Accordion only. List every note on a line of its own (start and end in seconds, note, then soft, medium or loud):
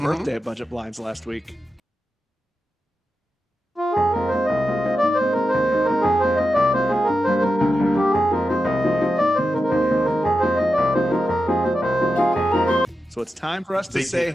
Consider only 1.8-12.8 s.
3.78 3.93 F4 medium
3.93 4.12 G#4 medium
4.12 4.30 A#4 medium
4.28 4.46 C5 medium
4.46 4.95 D#5 medium
4.98 5.18 D5 loud
5.15 5.34 C5 medium
5.33 5.51 A#4 medium
5.49 5.87 C5 medium
5.85 6.04 A#4 medium
6.01 6.22 G#4 loud
6.20 6.39 C5 medium
6.37 6.54 D#5 medium
6.54 6.72 D5 loud
6.74 6.92 C5 medium
6.89 7.08 G#4 medium
7.04 7.26 A#4 medium
7.25 7.43 C5 medium
7.41 7.56 A#4 medium
7.58 7.71 A#4 medium
7.73 7.82 A#4 medium
7.83 7.96 A#4 medium
7.96 8.12 G4 medium
8.11 8.32 G#4 medium
8.31 8.48 A#4 medium
8.49 8.67 C5 medium
8.65 9.19 D#5 medium
9.18 9.38 D5 medium
9.36 9.54 C5 medium
9.54 9.58 A#4 medium
9.64 9.71 A#4 medium
9.69 10.07 C5 medium
10.05 10.23 A#4 medium
10.23 10.42 G#4 medium
10.40 10.59 C5 medium
10.56 10.73 D#5 medium
10.73 10.93 D5 medium
10.94 11.12 C5 medium
11.11 11.26 A#4 medium
11.27 11.47 A#4 medium
11.47 11.64 G#4 medium
11.64 11.73 C5 medium
11.74 11.81 D5 medium
11.82 12.18 C5 medium
12.17 12.34 F4 medium
12.17 12.32 G#4 medium
12.34 12.53 G#4 medium
12.52 12.69 A#4 medium
12.67 12.85 C5 medium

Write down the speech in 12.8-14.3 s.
So it's time for us to They say did.